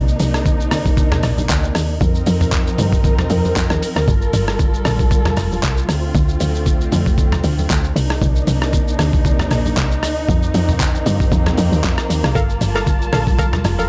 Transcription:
Already playing: C2 C3 A#3 D4 D#4
0.08 shaker
0.20 C2, open hi-hat, high conga, shaker
0.34 cross-stick, shaker
0.45 kick, low conga, shaker
0.60 shaker
0.71 D2, cross-stick, open hi-hat, low conga, shaker
0.86 kick, high conga, shaker
0.97 kick, low conga, shaker
1.12 cross-stick, mid tom, high conga, shaker
1.23 A#1, cross-stick, open hi-hat, shaker
1.38 high conga, shaker
1.49 D2, kick, clap, shaker
1.63 shaker
1.75 D#2, cross-stick, open hi-hat, shaker
2.01 F2 F3 C4 D#4 A#4, kick, low conga, shaker
2.15 shaker
2.26 F2, open hi-hat, high conga, shaker
2.41 mid tom, shaker
2.52 kick, clap, shaker
2.67 shaker
2.78 G2, open hi-hat, low conga, shaker
2.93 kick, high conga, shaker
3.04 kick, low conga, shaker
3.18 cross-stick, mid tom, high conga, shaker
3.30 F2, open hi-hat, shaker
3.45 high conga, shaker
3.56 F2, kick, clap, shaker
3.70 D#2, cross-stick, shaker
3.82 open hi-hat, high conga, shaker
3.96 D2, cross-stick, shaker
4.08 G1 G3 F4 A4, kick, low conga, shaker
4.22 shaker
4.33 G1, open hi-hat, high conga, shaker
4.48 cross-stick, shaker
4.59 kick, low conga, shaker
4.74 shaker
4.85 A#1, cross-stick, open hi-hat, low conga, shaker
4.99 kick, high conga, shaker
5.11 kick, low conga, shaker
5.25 cross-stick, mid tom, high conga, shaker
5.37 F1, cross-stick, open hi-hat, shaker
5.52 high conga, shaker
5.63 C2, kick, clap, shaker
5.77 shaker
5.89 D2 D3 A3 C4, cross-stick, open hi-hat, shaker
6.15 D2, kick, low conga, shaker
6.29 shaker
6.40 D2, open hi-hat, high conga, shaker
6.55 shaker
6.66 kick, low conga, shaker
6.81 shaker
6.92 F2, open hi-hat, low conga, shaker
7.06 kick, high conga, shaker
7.18 kick, low conga, shaker
7.32 cross-stick, mid tom, high conga, shaker
7.44 D2, open hi-hat, shaker
7.58 high conga, shaker
7.70 D2, kick, clap, shaker
7.84 shaker
7.96 C2 C3 A#3 D4 D#4, open hi-hat, shaker
8.10 cross-stick
8.21 C2, kick, low conga, shaker
8.35 shaker
8.47 C2, open hi-hat, high conga, shaker
8.62 cross-stick, shaker
8.73 kick, low conga, shaker
8.88 shaker
8.99 D2, cross-stick, open hi-hat, low conga, shaker
9.13 kick, high conga, shaker
9.25 kick, low conga, shaker
9.39 cross-stick, mid tom, high conga, shaker
9.51 A#1, cross-stick, open hi-hat, shaker
9.65 high conga, shaker
9.77 C2, kick, clap, shaker
9.91 shaker
10.03 D2, cross-stick, open hi-hat, shaker
10.29 F2 F3 A#3 C4, kick, low conga, shaker
10.42 shaker
10.54 F2, open hi-hat, high conga, shaker
10.69 mid tom, shaker
10.79 kick, clap, low conga, shaker
10.95 shaker
11.06 G2, open hi-hat, low conga, shaker
11.20 kick, high conga, shaker
11.32 F2, kick, low conga, shaker
11.46 cross-stick, mid tom, high conga, shaker
11.58 F2, open hi-hat, shaker
11.72 D#2, high conga, shaker
11.84 F2, kick, clap, shaker
11.98 cross-stick, shaker
12.10 D#2, open hi-hat, shaker
12.24 C2, cross-stick, shaker
12.35 G1 G3 F4 A4 A#4 F5 A5, kick, low conga, shaker
12.49 shaker
12.61 G1, open hi-hat, high conga, shaker
12.75 A4 A#4 F5, cross-stick, shaker
12.86 kick, low conga, shaker
13.01 shaker
13.13 A#1 A4 A#4 F5, cross-stick, open hi-hat, low conga, shaker
13.27 kick, high conga, shaker
13.39 A4 A#4 F5, kick, low conga, shaker
13.53 cross-stick, mid tom, high conga, shaker
13.64 F1, cross-stick, open hi-hat, shaker
13.79 A4 A#4 F5, high conga, shaker

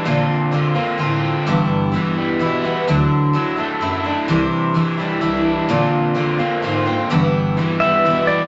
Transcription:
Already playing: D4
0.05 A#2 D3 A#3 C4 F4
0.52 D3 A#3 C4 F4
0.75 A#3 C4 F4
0.98 A2 D3 C4 F4
1.23 C4
1.46 G2 D3 E3 G3 B3 E4
1.92 E3 G3 B3 E4
2.18 G3
2.39 B2 E3 G3 B3 E4
2.64 E3 G3 B3 E4
2.88 D2 D3 F#3 A3 D4 E4
3.33 F#3 A3 D4 E4
3.57 A3 D4 E4
3.81 F#2 F#3 A3 D4 E4
4.04 A3 D4 E4
4.28 C2 C3 E3 G3 D4 E4
4.74 E3 G3 D4 E4
4.98 G3 D4 E4
5.21 C2 E3 G3 D4 E4
5.45 D4
5.68 A#2 D3 A#3 C4 F4
6.14 D3 A#3 C4 F4
6.38 A#3 C4 F4
6.62 G#2 D3 A#3 C4 F4
6.86 A#3 C4 F4
7.10 G2 D3 E3 G3 B3 E4
7.57 E3 G3 B3 E4
7.80 E3 G3 B3 E4 E5
8.05 B2 E3 G3 B3 E4
8.27 E3 G3 B3 E4 D5

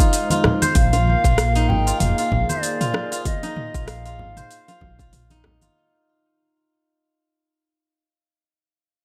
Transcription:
Already playing: G#3 D#4 F4 C5 F5
0.00 F4, shaker
0.13 open hi-hat, shaker
0.30 F4, open hi-hat, high bongo, high conga, shaker
0.44 cross-stick, mid tom, low conga
0.62 C5, open hi-hat, high conga, shaker
0.75 A#1 A#3 F5, kick, open hi-hat, high conga, shaker
0.93 F4, open hi-hat, high bongo, shaker
1.07 high conga
1.22 A#1 F4 G#4, kick, mid tom, shaker
1.38 cross-stick, open hi-hat, shaker
1.55 D#4, open hi-hat, shaker
1.69 G#1 G5, high conga, low conga
1.87 F4, shaker
2.00 F1 F5, mid tom, open hi-hat, shaker
2.18 F4, open hi-hat, shaker
2.32 A#1, kick, low conga
2.49 C5, open hi-hat, high conga, shaker
2.62 D5, open hi-hat, shaker
2.81 F4, mid tom, open hi-hat, shaker
2.94 cross-stick, high bongo
3.12 F4, open hi-hat, shaker
3.25 D#5, kick, open hi-hat, high conga, shaker
3.43 D#4, open hi-hat, high bongo, shaker
3.56 mid tom, high conga
3.74 A#1 F4, kick, open hi-hat, shaker
3.87 F5, cross-stick, open hi-hat, shaker
4.05 F4, open hi-hat, shaker
4.19 G#1, high conga, low conga
4.37 C5, mid tom, open hi-hat, shaker
4.51 open hi-hat, shaker
4.68 F4, open hi-hat, high bongo, shaker
4.81 A#1, kick, low conga
4.99 F4, kick, open hi-hat, high bongo, shaker
5.13 mid tom, open hi-hat, shaker
5.30 D#4, open hi-hat, high bongo, high conga, shaker
5.44 cross-stick, low conga
5.61 F4, open hi-hat, high conga, shaker

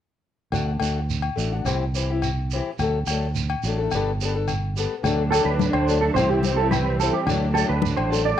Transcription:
0.52 D2 A3 D4 F#4, low agogo, shekere
0.79 D2 A3 D4 F#4, low agogo, shekere
1.10 shekere
1.22 low agogo
1.36 A1 A3 D4, shekere
1.40 F#4
1.52 D4 F#4
1.65 C2 E3 C4 E4 G4, low agogo, shekere
1.95 E3 C4 E4 G4, shekere
2.10 E4 G4
2.14 C4
2.22 low agogo, shekere
2.51 E3 C4, shekere
2.55 E4 G4
2.79 D2 F#3 A3, muted steel-string acoustic guitar stroke, low agogo, shekere
2.83 A4
3.07 D2 F#3, low agogo, shekere
3.11 A3 D4 A4
3.35 shekere
3.50 low agogo
3.63 A1 F#3 A3, shekere
3.68 D4 A4
3.78 D4 A4
3.83 A3
3.91 G1 G3 B3 D4, low agogo, shekere
3.96 A4
4.21 G3 B3 D4 A4, shekere
4.35 D4 A4
4.48 low agogo, shekere
4.76 G3 B3 A4, muted steel-string acoustic guitar stroke, shekere
5.03 D2 F#3 A3 D4 A4, muted conga, low agogo, shekere
5.31 F#3 A3 D4 A4, muted conga, low agogo, shekere
5.35 A4
5.45 D2 B4
5.59 high conga, shekere
5.73 D2 C5, low agogo
5.89 F#3 A3 D4 A4, shekere
6.01 A4
6.14 C2 E3 G3 C4 C5, muted steel-string acoustic guitar stroke, muted conga, low agogo, shekere
6.18 E4 G4
6.29 C4 E4 G4
6.43 C4 E4, muted steel-string acoustic guitar stroke, high conga, shekere
6.47 G4
6.57 G4 A4
6.61 C4 E4
6.71 B4, high conga, low agogo, shekere
6.99 E3 C4 E4 G4 A4, muted conga, shekere
7.13 G4
7.27 D2 F#3 A3 D4 A4, muted conga, low agogo, shekere
7.54 F#3 A3 A4, muted conga, low agogo, shekere
7.59 A4, muted steel-string acoustic guitar stroke
7.69 D2 B4
7.82 high conga, shekere
7.97 A1 C5, low agogo
8.10 F#3 D4 A4, shekere
8.25 D5

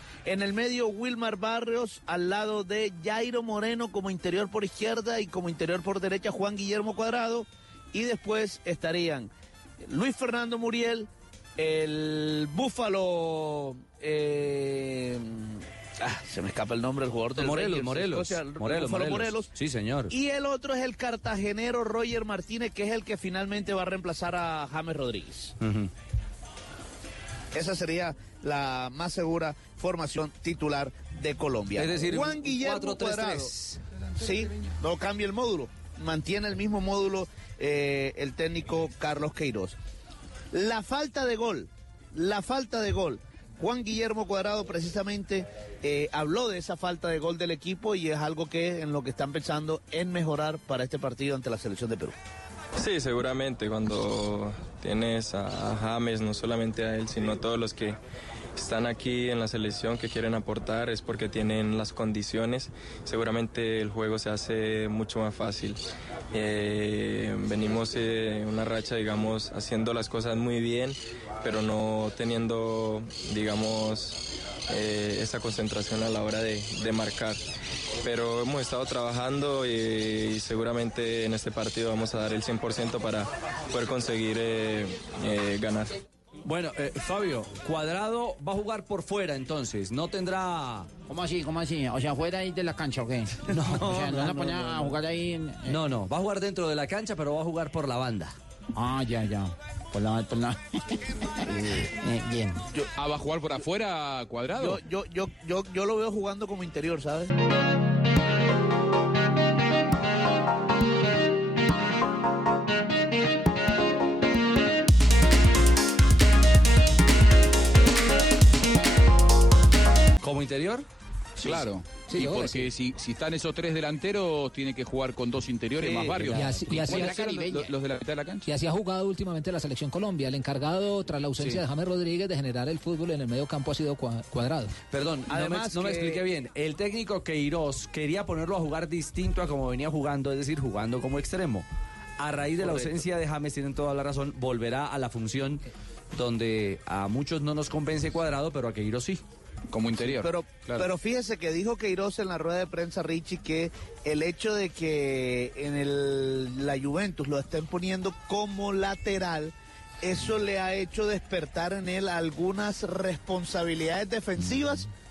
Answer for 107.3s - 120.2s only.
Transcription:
Already playing: C#3 F3 G#3 A#3 F4
107.39 A#4
107.50 G#3 C#4 F4 G#4
107.60 C#4
107.82 G4
108.05 A#3
108.16 G#3 C#4 D#4 F4 A#4, low conga
108.26 G#3
108.38 A#3
108.49 G#3 C#4 F4 C5
108.70 G#3 C#4 F4 A#4
108.92 G#3 C#4 F4 A#4
109.15 G#3
109.37 D#4
109.59 A#3
109.71 D#4
109.92 G#3 C#4 F4 A#4, low conga
110.03 G#3
110.15 G#3
110.25 G#3 C#4 D#4 F4 C5
110.47 G#3 C#4 F4 A#4
110.69 G#3 A#3 C#4 F4 A#4
110.81 high conga
111.03 G#3
111.13 D#4
111.57 A#3
111.69 G#3 C#4 D#4 F4 A#4, low conga
111.79 G#3
111.91 A#3
112.01 G#3 C#4 F4 C5
112.24 G#3 C#4 F4 A#4
112.46 G#3 C#4 F4 A#4
112.68 G#3
112.90 D#4
113.12 A#3
113.24 D#4
113.46 G#3 C#4 F4 A#4, low conga
113.56 G#3
113.68 G#3, high conga
113.78 G#3 C#4 D#4 F4 C5
114.00 G#3 C#4 F4 A#4
114.22 G#3 A#3 C#4 F4 C5
114.34 high conga
114.56 G#3 C#4 F4 G#4, high conga
114.66 D#4
114.88 A#1, kick, closed hi-hat, ride
115.00 snare, closed hi-hat
115.11 A#3, ride
115.22 G#3 C#4 D#4 F4 A#4, closed hi-hat, low conga
115.33 G#3, snare, clap, closed hi-hat, ride
115.44 A#3, kick, closed hi-hat
115.55 G#3 C#4 F4 C5, ride
115.66 closed hi-hat
115.77 G#3 C#4 F4 A#4, closed hi-hat, open hi-hat
115.88 closed hi-hat
115.99 G#1 G#3 C#4 F4 C5, ride
116.11 kick, closed hi-hat
116.21 A#1 G#3, snare, clap, closed hi-hat, ride
116.33 G#3 C#4 F4 G#4, closed hi-hat
116.43 D#4, ride
116.55 kick, closed hi-hat
116.65 A#3, closed hi-hat, ride
116.77 D#4, kick, closed hi-hat
116.87 ride
116.99 G#3 C#4 F4 A#4, closed hi-hat, low conga
117.09 G#3, snare, clap, closed hi-hat, ride
117.21 G#3, kick, closed hi-hat, high conga
117.31 G#3 C#4 D#4 F4 C5, kick, ride
117.43 closed hi-hat
117.53 G#3 C#4 F4 A#4, closed hi-hat, ride
117.65 closed hi-hat
117.75 F1 G#3 A#3 C#4 F4 C5, kick, ride
117.86 snare, closed hi-hat, high conga
117.97 clap, closed hi-hat, ride
118.09 G#3 C#4 F4 G#4, closed hi-hat
118.19 D#4, ride
118.31 snare, closed hi-hat
118.41 kick, closed hi-hat, ride
118.53 snare, closed hi-hat
118.63 A#3, ride
118.75 G#3 C#4 D#4 F4 A#4, closed hi-hat, low conga
118.85 G#3, snare, clap, closed hi-hat, ride
118.97 A#3, kick, closed hi-hat
119.07 G#1 G#3 C#4 F4 C5
119.19 closed hi-hat
119.29 G#3 C#4 F4 A#4, closed hi-hat, open hi-hat
119.41 closed hi-hat
119.51 A#1 G#3 C#4 F4 C5, ride
119.63 kick, closed hi-hat
119.74 G#3, snare, clap, closed hi-hat, ride
119.85 G#3 C#4 F4 G#4, closed hi-hat
119.96 D#4, ride
120.07 kick, closed hi-hat

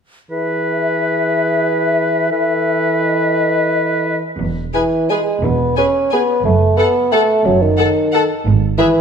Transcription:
0.31 E3 G#4 B4 E5
2.30 E3 A4 B4
3.00 D#5
4.39 E1 E2
4.74 E3 G#4 B4 G#5
5.10 G#3 G#4 B4 G#5
5.44 E1 E2 B3
5.77 C#4 G#4 B4 G#5
6.12 B3 G#4 B4 G#5
6.45 F#1 F#2 A3
6.78 B3 A4 F#5
7.13 A3 A4 F#5
7.45 F#1 F#2 F#3
7.63 D#3
7.78 A4 F#5
8.13 A4 F#5
8.46 G#1 G#2
8.78 E3 G#4 B4 E5

